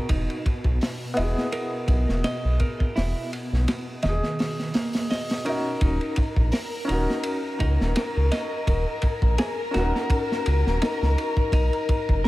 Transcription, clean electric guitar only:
0.10 D#4
1.53 A#4
2.24 D#5
2.60 A#4
2.96 E4
4.03 D#3
4.74 A#3
5.10 D#5
5.46 A#4
5.81 D#4
6.53 A#4
6.88 D#4
7.60 D#4
7.96 A#4
8.32 D#5
9.38 G#4
9.74 F#4
10.82 D#4
11.53 D#4

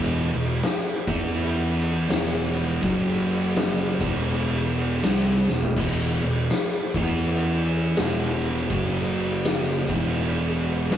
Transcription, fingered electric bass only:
Already playing: E1
0.35 E1
1.08 E2
2.11 E1
2.83 F#1
4.01 E1
5.03 C2
5.48 E1
5.76 E1
6.22 E1
6.95 E2
7.98 E1
8.70 F#1
9.89 E1
10.91 C2

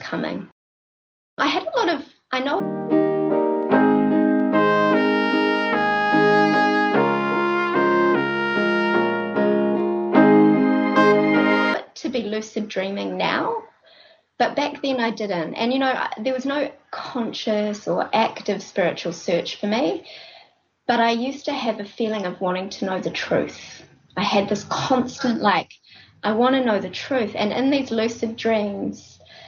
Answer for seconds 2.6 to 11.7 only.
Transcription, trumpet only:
Already playing: G4
4.54 C5
4.94 A#4
5.74 G#4
6.96 F4
7.75 C5
8.15 A#4
10.96 C5
11.35 A#4

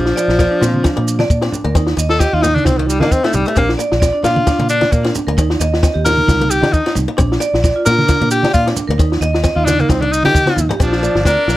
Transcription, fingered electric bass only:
Already playing: A#1
0.28 A#1
0.62 A#2
0.98 A#2
1.30 A#2
1.64 D2
1.75 D#2
1.97 D#2
2.33 D#2
2.66 C2
3.00 D#3
3.34 C2
3.57 A#1
3.92 A#1
4.23 A#2
4.59 A#2
4.92 A#2
5.27 D2
5.38 D#2
5.60 D#2
5.95 D#2
6.28 C2
6.62 D#3
6.96 C2
7.19 A#1
7.53 A#1
7.87 A#2
8.21 A#2
8.55 A#2
8.89 D2
8.99 D#2
9.21 D#2
9.56 D#2
9.89 C2
10.24 D#3
10.57 D#2
10.80 A#1
11.15 G1
11.26 D2
11.48 A#1

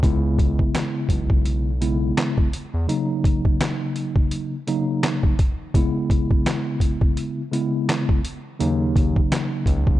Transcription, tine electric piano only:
0.03 C#3 G#3 B3 E4
1.81 C#3 G#3 B3 E4
2.88 C#3 F#3 A#3 D#4
4.67 C#3 F#3 A#3 D#4
5.75 C#3 G#3 B3 E4
7.52 C#3 G#3 B3 E4
8.59 C#3 F#3 A#3 D#4

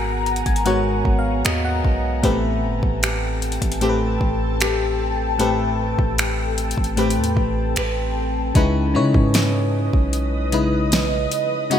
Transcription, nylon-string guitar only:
Already playing: G#3 B3 F#4 A#4
0.66 B3 F#4 A#4
1.45 B3 F#4 A#4
2.23 A3 B4
3.02 G4
3.81 C4 G4 B4
4.60 C4 G4 B4
5.39 A3 B4
6.18 G4
6.97 C4 G4 B4
7.76 C4 G4 B4
8.55 C#4
8.95 B4
9.34 D#5
11.71 C#4

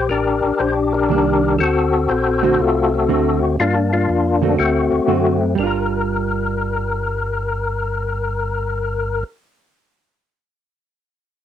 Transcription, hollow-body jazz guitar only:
1.10 D#3 G3 A#3 D4
2.43 D3 A3 C4 F#4
3.08 D3 A3 C4 F#4
4.42 D3 A3 C4 F#4
5.08 D3 A3 C4 F#4
5.55 G3
5.60 D4 F4
5.67 A#4

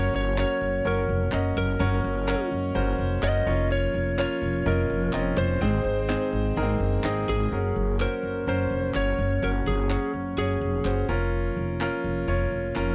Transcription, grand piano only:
Already playing: C#4 F#4 A#4 C#5
0.37 C#4 F#4 A#4 C#5
0.85 C#4 F#4 A#4 C#5
1.32 C#4 F#4 A#4 D#5
1.79 C#4 F#4 A#4 C#5
2.27 C#4 F#4 A#4 C#5
2.75 C#4 F#4 A#4 C5
3.23 C#4 F#4 A#4 D#5
3.46 C#4 F4 A#4 C#5
4.18 C#4 F4 A#4 C#5
4.66 C#4 F4 A#4 D#5
5.13 C4 F4 A#4 D#5
5.19 C#4
5.61 G#2 C4 D#4 G#4 C5
6.09 C4 D#4 G#4 C5
6.57 A#3 D#4 G#4 A#4
6.63 C4
7.04 C4 D#4 G#4 D#5
7.52 C#4 F#4 A#4
8.00 C#4 F#4 C5
8.47 C#4 F#4 A#4
8.95 C#4 F#4 C#5
9.42 C#4 F#4 C#5
9.89 C#4 F#4 C#5
10.38 C#4 F#4 C#5
10.85 C#4 F#4 C5
11.09 C#4 F4 A#4
11.81 C#4 F4 A#4
12.28 C#4 F4 C#5
12.75 C#4 F4 A#4

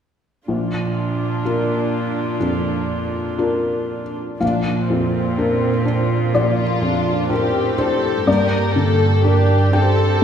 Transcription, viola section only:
0.48 D4 F4
4.41 D4 F4
4.91 C4
6.35 A#3
6.82 D4
7.31 C4 F4
7.79 G4
8.27 A#3
8.76 A#3
9.23 D4 G4
9.74 C4

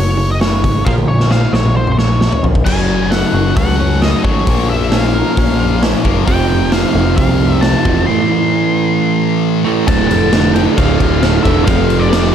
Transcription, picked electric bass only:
Already playing: F#1
0.64 G#1
0.86 A#1
1.08 A#1
1.53 A#1
2.43 A#1
2.66 F#1
3.33 F#1
3.56 C#2
4.24 G#1
4.47 A#1
5.37 A#1
6.04 F#1
6.28 F1
6.95 F1
7.18 C2
7.85 E1
9.88 D1
10.10 F1
10.78 D1
11.00 D1
11.45 E1
11.68 F1

